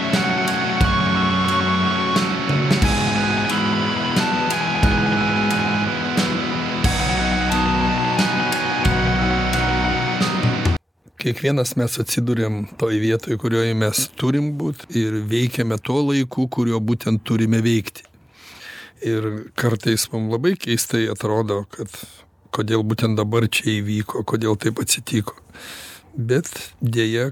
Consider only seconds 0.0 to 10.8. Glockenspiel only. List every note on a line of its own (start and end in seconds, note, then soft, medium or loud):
0.00 0.15 E6 medium
0.15 0.48 F#6 medium
0.48 0.82 G#6 medium
0.82 1.15 F#6 loud
1.16 1.49 E6 medium
1.50 2.16 F#6 medium
2.17 2.83 E6 medium
2.83 3.17 G#6 loud
3.18 3.51 F#6 medium
3.51 4.17 E6 medium
4.17 4.51 F#6 medium
4.51 4.84 G#6 medium
4.84 5.17 F#6 loud
5.17 5.51 E6 medium
5.51 6.18 F#6 medium
6.18 6.85 E6 medium
6.84 7.18 G#6 loud
7.19 7.53 F#6 medium
7.53 8.20 D#6 medium
8.19 8.53 F#6 loud
8.52 8.86 G#6 medium
8.85 9.19 F#6 loud
9.19 9.53 E6 medium
9.53 10.21 F#6 medium
10.21 10.77 D#6 medium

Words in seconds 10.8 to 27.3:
kiekvienas mes atsiduriam toj vietoj kurioj mes turim būt ir veikiame tuo laiku kuriuo būtent turime veikti. Ir kartais mum labai keistai atrodo kad kodėl būtent dabar čia įvyko kodėl taip atsitiko. Bet deja